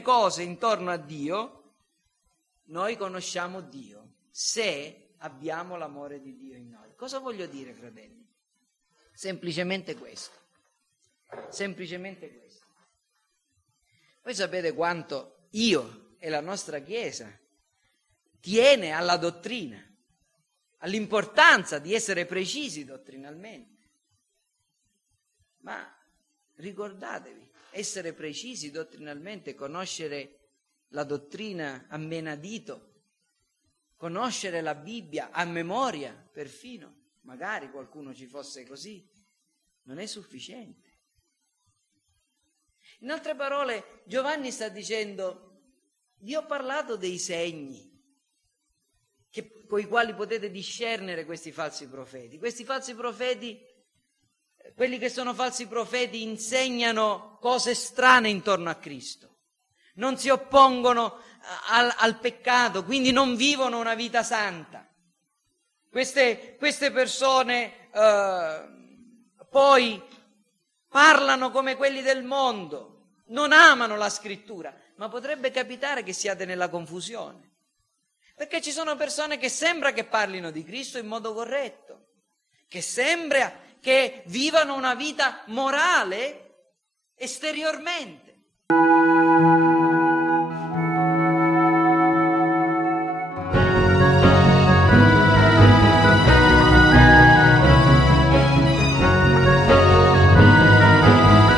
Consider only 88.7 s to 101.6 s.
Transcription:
Already playing: E3 B3 E4 G#4 B4 G#5
88.71 B4
88.94 G#4
89.16 E4
89.38 E3
89.61 B3
89.84 G#4
90.06 B4
90.28 G#4
90.50 E4
90.72 E3 E4 A4 F#5
90.96 C#4
91.18 F#4
91.42 A4
91.66 F#4
91.89 C#4
92.12 E3
92.36 E4
92.59 F#4
92.84 A4
93.07 F#4
93.31 C#4
93.36 F#2
93.41 C#4
93.45 F#4
93.50 F#1 F#4 A#4
93.54 F#2 C#3 A#3 C#4 F#4 A#5
93.77 F#1 F#2 A#3
93.88 A#4
94.00 F#1 F#2 F#3 C#5
94.22 F#1 F#2 C#4 F#4 D#5
94.45 F#1 F#2 A#3
94.67 F#1 F#2 F#3 C#5
94.73 G#2
94.78 B3
94.82 E4
94.87 G#1 B3 E4 B4 B5
94.92 G#2 E3 B3 E4
95.13 G#1 G#2 G#3
95.35 G#1 G#2 E3 A#4
95.58 G#1 G#2 B3 G#4
95.81 G#1 G#2 G#3
96.03 G#1 G#2 E3 B4
96.09 B2
96.13 D#4
96.18 F#4
96.22 B2 B4
96.27 B1 D#3 D#4 F#4 B4
96.48 B1 B2 B3
96.61 D#5
96.70 B1 B2 F#3 F#5
96.92 B1 B2 D#4 G#5
97.17 B1 B2 B3
97.37 B1 B2 F#3 F#5
97.45 C#3
97.49 C#4
97.54 E4
97.58 B4 C#5
97.62 C#2 C#3 E3 B3 C#4 E4 B5
97.86 C#2 C#3 B3
98.09 C#2 C#3 G#3
98.31 C#2 C#3 C#4 G#5
98.54 C#2 C#3 B3
98.66 B5
98.75 C#2 C#3 G#3 D#6
98.82 F#2
98.87 C#4
98.91 F#4
98.96 F#2 A#4
99.00 F#1 C#3 A#3 C#4 F#4 A#5
99.23 F#1 F#2 A#3
99.36 A#4
99.45 F#1 F#2 F#3 C#5
99.68 F#1 F#2 C#4 F#4 D#5
99.90 F#1 F#2 A#3
100.13 F#1 F#2 F#3 C#5
100.19 G#2
100.24 B3
100.28 E3
100.33 G#1 B4
100.37 G#2 E3 B3 D#4 B5
100.59 G#1 G#2 G#3
100.80 G#1 G#2 E3 A#4
101.02 G#1 G#2 B3 E4 G#4
101.26 G#1 G#2 G#3
101.49 G#1 G#2 E3 B4

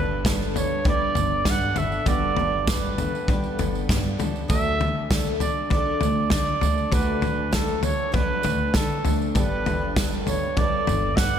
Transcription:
Already playing: G1 G2 G3 B3 D4 A4 B4
0.25 G3 B3 D4 A4, kick, snare, floor tom, tambourine
0.42 tambourine
0.54 B3 D4 A4 C#5, floor tom, tambourine
0.84 G3 B3 D4 A4, kick, floor tom
0.89 D5
1.15 G1 B3 D4 A4, floor tom, tambourine
1.45 G2 G3 B3 D4 A4, kick, snare, floor tom, tambourine
1.49 F#5
1.76 G1 B3 D4 A4 E5, floor tom, tambourine
1.92 tambourine
2.06 G1 G2 G3 B3 D4 F#4 A4 D5, kick, floor tom, tambourine
2.37 D4 A4, floor tom
2.42 B3
2.67 G3 B3 D4 A4 B4, kick, snare, floor tom, tambourine
2.98 B3 D4 A4, floor tom, tambourine
3.15 tambourine
3.28 G3 B3 D4 A4, kick, floor tom, tambourine
3.44 tambourine
3.58 G1 D4 A4, floor tom, tambourine
3.63 B3
3.75 tambourine
3.89 G2 G3 B3 D4 A4, kick, snare, floor tom, tambourine
4.18 C#2 B3 D4 A4, floor tom, tambourine
4.36 tambourine
4.48 D2 D3 F#3 A3 D4 A4 E5, kick, floor tom, tambourine
4.80 A3 D4 A4, floor tom, tambourine
5.10 F#3 A3 D4 A4, kick, snare, floor tom, tambourine
5.27 tambourine
5.40 A3 D4 A4 D5, floor tom, tambourine
5.70 D3 F#3 A3 D5, kick, floor tom
5.74 D4 A4
6.01 D2 D4 A4, floor tom, tambourine
6.05 A3
6.30 D3 F#3 A3 D5, kick, snare, floor tom, tambourine
6.35 D4 A4
6.61 D2 A3 D4 A4, floor tom, tambourine
6.78 tambourine
6.92 D2 D3 F#3 A3 D4 F#4 A4 B4, kick, floor tom, tambourine
7.21 A3 D4 A4, floor tom, tambourine
7.51 F#3 A3 D4 A4, kick, snare, floor tom, tambourine
7.67 tambourine
7.83 A3 D4 A4 C#5, floor tom, tambourine
8.12 D3 F#3 A3 D4 A4 B4, kick, floor tom
8.42 D2 A3 D4 A4, floor tom, tambourine
8.74 D3 F#3 A3 D4 A4, kick, snare, floor tom, tambourine
9.05 D2 A3 D4 A4, floor tom, tambourine
9.22 tambourine
9.35 G1 G2 G3 B3 D4 A4 B4, kick, floor tom, tambourine
9.66 B3 D4 A4, floor tom, tambourine
9.96 G3 B3 D4 A4, kick, snare, floor tom, tambourine
10.12 tambourine
10.26 B3 D4 A4 C#5, floor tom, tambourine
10.57 G3 B3 D4 A4 D5, kick, floor tom
10.87 G1 D4 A4, floor tom, tambourine
11.17 G2 G3 B3 D4 A4 F#5, kick, snare, floor tom, tambourine

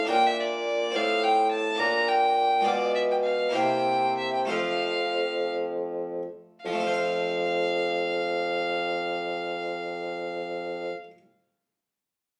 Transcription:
Already playing: A2
0.05 D4 F4 A#4
0.10 A#2 G5
0.26 E5
0.40 D5
0.91 C4 F4 C5
0.95 A2 F5
1.23 G5
1.51 A5
1.75 A#3 D4 D5
1.79 A#2 A#5
2.08 G5
2.61 G#3 F4 D5
2.65 B2
2.95 E5
3.11 G5
3.24 F5
3.49 A#3 E4 C5
3.54 C3 G5
4.18 E5
4.34 G5
4.45 F2 A3 F4 C5
4.50 F2 F5
6.65 F2 F3 F5
6.73 A3
6.80 F4
6.87 C5
6.94 F5

